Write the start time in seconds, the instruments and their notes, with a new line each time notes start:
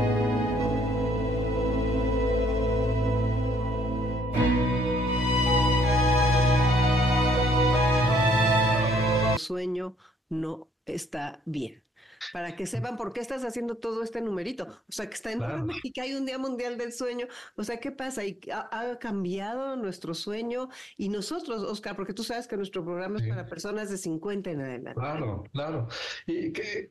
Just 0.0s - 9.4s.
Already playing: double bass section A1, synth drone A1, cello section A2, viola section B3, french horn section B3 G#4, glass harmonica D#4 B4 G#5, violin section G#4 D#5
0.22 marimba A3
0.59 synth drone A1, double bass section A1, marimba A2, cello section A2, french horn section C4 A4, viola section C4, glass harmonica C4 E4 B5, violin section B4 E5
0.97 marimba A3
1.35 marimba A2
1.71 marimba A2
2.10 marimba A2
2.47 marimba A2
2.85 marimba A3
3.22 marimba A2
3.59 marimba A2
3.97 marimba A3
4.35 synth drone B1, double bass section B1, marimba B2, cello section B2, violin section D#4 B4 B5 D6 D#6, glass harmonica D#4 B4 B5
4.72 marimba B2
5.09 marimba B2, violin section B5
5.46 marimba B2, celesta G#5
5.85 marimba B2, viola section D#5, violin section G#5
6.22 marimba B2, viola section D#5
6.60 marimba B2, viola section D#5, violin section F#5
6.97 marimba B2
7.35 marimba B2, viola section B4
7.72 marimba B2, viola section D#5, violin section G#5, celesta D#6
8.10 double bass section A1, synth drone A1, marimba A2, cello section A2, violin section E4 C5 A5, glass harmonica E4 C5 A5, viola section E5
8.47 marimba A2
8.85 marimba A2, viola section C5, violin section E5
9.23 marimba A2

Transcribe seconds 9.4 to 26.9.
sueño no está bien para que sepan por qué estás haciendo todo este numerito. O sea, que está enorme y que hay un Día Mundial del Sueño. O sea, ¿qué pasa? Y ha, cambiado nuestro sueño y nosotros, Oscar, porque tú sabes que nuestro programa es para personas de 50 en adelante. Claro, claro. Y que